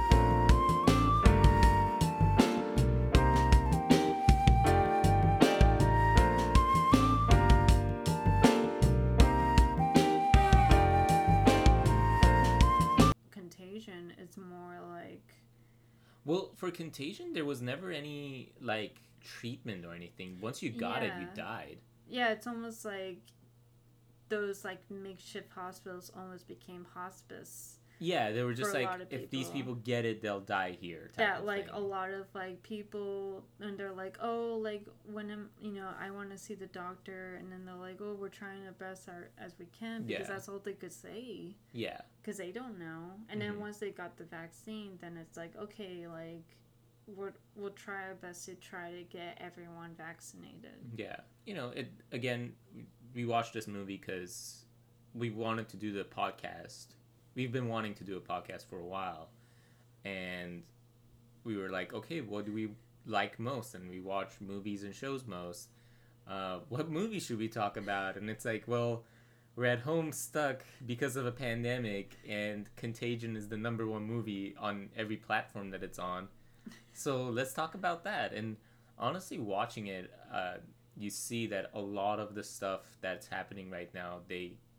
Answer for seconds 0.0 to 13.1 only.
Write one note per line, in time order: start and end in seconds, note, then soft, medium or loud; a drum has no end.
0.00 0.10 F3 medium
0.00 0.12 A3 medium
0.00 0.11 C4 medium
0.00 0.13 D#4 medium
0.00 0.13 G4 medium
0.00 0.53 A#5 medium
0.10 0.56 A#1 medium
0.10 1.24 F3 medium
0.10 1.24 A3 medium
0.10 1.22 A#3 medium
0.10 1.25 C4 medium
0.10 0.18 C#4 medium
0.10 kick loud
0.10 closed hi-hat medium
0.10 muted conga soft
0.18 1.22 D4 medium
0.31 muted conga soft
0.49 0.85 C6 loud
0.49 kick medium
0.49 closed hi-hat medium
0.68 muted fingered electric bass stroke soft
0.68 closed hi-hat soft
0.68 high conga medium
0.84 1.07 C4 medium
0.84 0.89 C#6 medium
0.84 closed hi-hat medium
0.88 1.17 A1 medium
0.88 1.07 D4 medium
0.88 1.08 A4 medium
0.88 1.29 D6 loud
0.88 snare loud
0.88 muted conga soft
0.88 high conga medium
1.06 muted conga soft
1.23 1.85 G1 loud
1.23 2.29 G3 medium
1.23 2.31 A3 medium
1.23 2.30 A#3 medium
1.23 2.30 D4 medium
1.23 2.30 F4 medium
1.23 kick medium
1.23 closed hi-hat medium
1.23 low conga medium
1.27 2.05 A#5 loud
1.44 kick loud
1.44 closed hi-hat medium
1.44 low conga medium
1.63 kick medium
1.63 closed hi-hat medium
1.63 muted conga soft
2.01 2.78 A5 medium
2.01 muted fingered electric bass stroke soft
2.01 closed hi-hat medium
2.01 high conga medium
2.20 2.35 G1 medium
2.20 high conga medium
2.37 3.08 G3 medium
2.37 3.08 A#3 medium
2.37 2.59 A#3 medium
2.37 3.09 D4 medium
2.37 3.09 F4 medium
2.37 2.59 F4 medium
2.37 3.09 A4 medium
2.37 2.59 A4 medium
2.37 snare loud
2.37 closed hi-hat loud
2.37 muted conga soft
2.57 muted conga soft
2.77 3.07 B1 medium
2.77 closed hi-hat medium
2.77 low conga medium
3.12 3.74 C2 loud
3.12 4.54 A#3 medium
3.12 4.54 C4 medium
3.12 4.54 D#4 medium
3.12 4.55 G4 medium
3.12 4.55 C5 medium
3.12 kick loud
3.12 closed hi-hat medium
3.12 muted conga soft
3.17 3.67 A#5 medium
3.34 snare soft
3.34 muted conga soft
3.52 kick medium
3.52 closed hi-hat medium
3.66 3.75 A5 medium
3.71 5.82 G5 loud
3.71 closed hi-hat soft
3.71 high conga medium
3.90 4.10 D#4 medium
3.90 4.10 G4 medium
3.90 4.11 A#4 medium
3.90 snare loud
3.90 closed hi-hat medium
3.90 muted conga soft
3.90 high conga medium
4.09 muted conga soft
4.28 muted fingered electric bass stroke soft
4.28 kick medium
4.28 closed hi-hat medium
4.28 low conga medium
4.47 4.62 A#1 medium
4.47 kick loud
4.47 low conga medium
4.64 4.81 F1 loud
4.64 5.35 A3 medium
4.64 5.36 D#4 medium
4.64 5.36 F4 medium
4.64 5.36 G4 medium
4.64 5.37 D5 loud
4.64 closed hi-hat medium
4.64 muted conga soft
4.85 muted fingered electric bass stroke soft
4.85 muted conga soft
5.04 5.33 G1 medium
5.04 closed hi-hat medium
5.04 high conga medium
5.23 high conga medium
5.40 6.11 A3 medium
5.40 6.11 D#4 medium
5.40 5.61 D#4 medium
5.40 6.12 F4 medium
5.40 6.12 G4 medium
5.40 5.62 A4 loud
5.40 6.12 D5 loud
5.40 5.62 D5 loud
5.40 snare loud
5.40 closed hi-hat medium
5.40 muted conga soft
5.60 5.76 A1 medium
5.60 kick medium
5.60 muted conga soft
5.79 6.17 A1 medium
5.79 6.57 A#5 loud
5.79 closed hi-hat medium
5.79 low conga medium
6.15 6.62 A#1 loud
6.15 7.31 A3 medium
6.15 7.27 A#3 medium
6.15 7.27 D4 medium
6.15 7.28 F4 medium
6.15 7.31 C5 medium
6.15 kick loud
6.15 closed hi-hat medium
6.37 snare soft
6.55 6.94 C6 loud
6.55 kick medium
6.55 closed hi-hat medium
6.74 muted fingered electric bass stroke soft
6.74 closed hi-hat soft
6.74 high conga medium
6.92 7.33 A1 medium
6.92 7.13 C4 medium
6.92 7.13 D4 medium
6.92 7.13 A4 medium
6.92 7.33 D6 loud
6.92 snare loud
6.92 closed hi-hat loud
6.92 high conga medium
7.11 muted conga soft
7.28 7.91 G1 loud
7.28 8.35 A#3 medium
7.28 8.35 D4 medium
7.28 8.36 F4 medium
7.28 8.36 G4 medium
7.28 8.36 A#4 medium
7.28 7.80 A#5 loud
7.28 kick medium
7.28 closed hi-hat medium
7.28 low conga medium
7.49 kick loud
7.49 closed hi-hat medium
7.49 low conga medium
7.69 kick medium
7.69 closed hi-hat medium
7.89 muted conga soft
8.06 8.79 A5 medium
8.06 muted fingered electric bass stroke soft
8.06 closed hi-hat medium
8.06 high conga medium
8.25 8.40 G1 medium
8.25 high conga medium
8.42 8.64 A#3 medium
8.42 9.14 D4 medium
8.42 9.14 F4 medium
8.42 8.64 F4 medium
8.42 9.14 G4 medium
8.42 9.13 A4 medium
8.42 8.64 A4 medium
8.42 9.15 A#4 medium
8.42 snare loud
8.42 closed hi-hat medium
8.64 muted conga soft
8.82 9.20 B1 medium
8.82 closed hi-hat medium
8.82 low conga medium
9.18 9.80 C2 loud
9.18 10.60 A#3 medium
9.18 10.60 C4 medium
9.18 10.60 D#4 medium
9.18 10.61 G4 medium
9.18 10.61 C5 medium
9.18 9.74 A#5 loud
9.18 kick loud
9.18 closed hi-hat medium
9.40 muted conga soft
9.57 kick medium
9.57 closed hi-hat medium
9.77 11.82 G5 loud
9.77 high conga medium
9.95 10.15 D#4 medium
9.95 10.16 G4 medium
9.95 10.16 A#4 medium
9.95 snare loud
9.95 closed hi-hat medium
9.95 muted conga soft
9.95 high conga medium
10.33 10.88 G3 loud
10.33 10.88 D#4 medium
10.33 10.88 G4 loud
10.33 muted fingered electric bass stroke soft
10.33 kick loud
10.33 open hi-hat medium
10.33 low conga medium
10.53 10.68 A#1 medium
10.53 kick medium
10.53 low conga medium
10.69 11.01 F1 loud
10.69 11.41 A3 medium
10.69 11.41 D#4 medium
10.69 11.41 F4 medium
10.69 11.42 G4 medium
10.69 11.42 D5 loud
10.69 kick medium
10.69 closed hi-hat medium
10.69 muted conga soft
10.91 muted conga soft
11.08 muted fingered electric bass stroke soft
11.08 closed hi-hat medium
11.08 high conga medium
11.27 11.58 G1 medium
11.27 high conga medium
11.45 12.17 A3 medium
11.45 12.17 D#4 medium
11.45 11.67 D#4 medium
11.45 12.17 F4 medium
11.45 12.18 G4 medium
11.45 11.67 A4 medium
11.45 12.18 C5 loud
11.45 11.68 D5 medium
11.45 snare loud
11.45 closed hi-hat medium
11.66 11.81 A1 medium
11.66 kick medium
11.66 muted conga soft
11.85 12.15 A1 medium
11.85 12.64 A#5 loud
11.85 closed hi-hat medium
11.85 low conga medium
12.21 12.68 A#1 medium
12.21 13.12 A3 medium
12.21 13.12 A#3 medium
12.21 13.12 D4 medium
12.21 13.12 F4 medium
12.21 13.12 C5 medium
12.21 kick loud
12.21 closed hi-hat medium
12.21 muted conga soft
12.42 snare soft
12.42 muted conga soft
12.61 13.00 C6 loud
12.61 kick medium
12.61 closed hi-hat medium
12.80 muted fingered electric bass stroke soft
12.80 closed hi-hat medium
12.80 high conga medium
12.98 13.12 A1 medium
12.98 13.12 C4 medium
12.98 13.12 D4 medium
12.98 13.12 A4 medium
12.98 13.09 D6 loud
12.98 snare loud
12.98 closed hi-hat medium
12.98 muted conga soft
12.98 high conga medium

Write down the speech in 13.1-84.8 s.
contagion, it's more like Well, for contagion, there was never any like treatment or anything. Once you got it, you died. yeah, it's almost like those like makeshift hospitals almost became hospice. Yeah, they were just like, if these people. get it, they'll die here. type that like thing. a lot of like people and they're like oh like when I'm you know I want to see the doctor and then they're like oh we're trying our best our, as we can because Yeah. that's all they could say Yeah, because they don't know and Mhm. then once they got the vaccine then it's like okay like we're, we'll try our best to try to get everyone vaccinated yeah. You know, it again. We watched this movie because we wanted to do the podcast. We've been wanting to do a podcast for a while, and we were like, okay, what do we like most? And we watch movies and shows most. Uh, what movie should we talk about? And it's like, well, we're at home stuck because of a pandemic, and Contagion is the number one movie on every platform that it's on. So let's talk about that. And honestly, watching it, uh, you see that a lot of the stuff that's happening right now, they